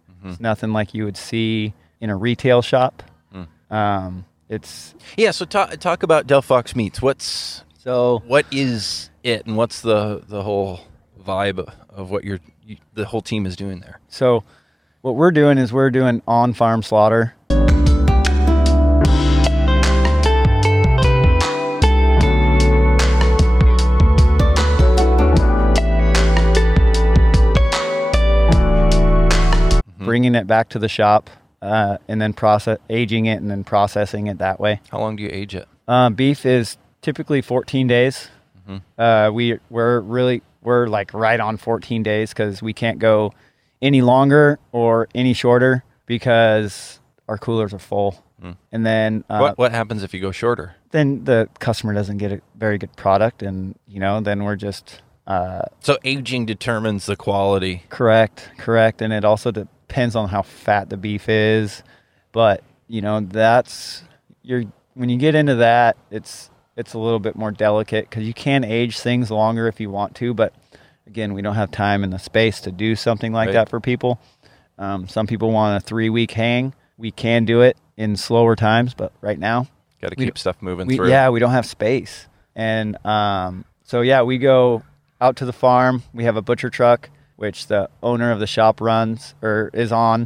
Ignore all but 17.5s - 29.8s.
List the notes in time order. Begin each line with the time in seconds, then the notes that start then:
Already playing: A1 D3 G3 B3 D4 C#5
17.68 C#2 B4, finger snap, kick
17.86 A4, kick, closed hi-hat
18.08 G4, kick
18.25 F#4, finger snap, closed hi-hat
18.47 E4
18.66 closed hi-hat
19.01 D3 G3 G4 E5 G5, kick, closed hi-hat, crash
19.05 C2 C4
19.11 D#4
19.17 E4
19.44 E5, closed hi-hat
19.68 C5
19.84 clap, closed hi-hat
20.05 D2, cross-stick
20.23 C2 A4, closed hi-hat
20.45 G2, kick
20.63 A4, closed hi-hat
20.84 C3, kick
20.98 C5
21.02 B4, kick, closed hi-hat
21.24 E2, kick
21.41 clap, closed hi-hat
21.82 C2 A4, closed hi-hat
22.17 D3 A3 C#6
22.21 B1 B3 C#4 A4 B4, kick, closed hi-hat
22.26 F#4
22.60 closed hi-hat
23.00 clap, closed hi-hat
23.21 cross-stick
23.39 B1, kick, closed hi-hat
23.61 kick
23.79 closed hi-hat
24.00 D2, kick
24.18 kick, closed hi-hat
24.39 D5, kick
24.56 B4, clap, closed hi-hat
24.79 B1 F#4 A4 C#5, kick
24.97 E4 F#4 A4, closed hi-hat
25.18 D2 C#4 D4 F#4
25.32 E3 A3 G4 B5
25.37 A1 B3 D4, kick, closed hi-hat
25.42 F#4
25.49 G4
25.76 E5, closed hi-hat
25.99 C#5
26.16 clap, closed hi-hat
26.37 cross-stick
26.55 A4, closed hi-hat
26.76 A1, kick
26.94 closed hi-hat
27.16 A1, kick
27.34 kick, closed hi-hat
27.55 C#5, kick
27.72 clap, closed hi-hat
28.13 A1 D5, closed hi-hat
28.48 E3 A3 F#4 E5 C#6
28.52 D4 E4, kick, closed hi-hat
28.58 F#4
28.92 closed hi-hat
29.32 clap, closed hi-hat
29.53 cross-stick
29.71 D1, closed hi-hat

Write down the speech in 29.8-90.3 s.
bringing it back to the shop, uh, and then process aging it and then processing it that way. How long do you age it? Um, beef is typically 14 days. Uh, we we're really we're like right on 14 days because we can't go any longer or any shorter because our coolers are full. And then uh, what what happens if you go shorter? then the customer doesn't get a very good product, and you know then we're just uh, So aging determines the quality. Correct, correct, and it also depends on how fat the beef is. But you know, that's you're when you get into that, it's it's a little bit more delicate because you can age things longer if you want to. But again, we don't have time and the space to do something like Right. that for people. Um, some people want a three week hang. We can do it in slower times, but right now Got to keep stuff moving we, through. yeah, we don't have space. And um, so, yeah, we go out to the farm. We have a butcher truck, which the owner of the shop runs or is on.